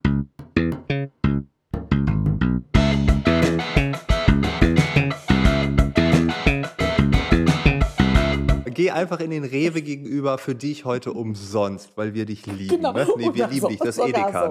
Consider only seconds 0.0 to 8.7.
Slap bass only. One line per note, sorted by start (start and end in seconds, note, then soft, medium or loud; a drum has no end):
0.04 0.19 C#2 medium
0.56 0.69 E2 medium
0.90 1.03 C#3 medium
1.24 1.37 C#2 medium
1.73 muted slap bass stroke soft
1.91 2.04 C#2 medium
2.07 2.35 G#1 medium
2.41 2.56 B1 medium
2.75 3.18 C#2 medium
3.26 3.40 E2 loud
3.42 3.57 E2 loud
3.77 3.91 C#3 loud
4.10 muted slap bass stroke medium
4.28 4.41 C#2 medium
4.62 4.75 E2 medium
4.96 5.09 C#3 loud
5.30 5.45 C2 medium
5.45 5.88 C#2 loud
5.97 6.10 E2 loud
6.13 6.28 E2 medium
6.46 6.61 C#3 loud
6.81 muted slap bass stroke soft
6.98 7.11 C#2 medium
7.32 7.45 E2 medium
7.66 7.79 C#3 loud
7.99 8.15 C2 medium
8.15 8.58 C#2 loud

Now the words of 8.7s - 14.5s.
Geh einfach in den Rewe gegenüber für dich heute umsonst, weil wir dich lieben. Genau. Ne? Nee, wir lieben so, dich, das Edeka, so.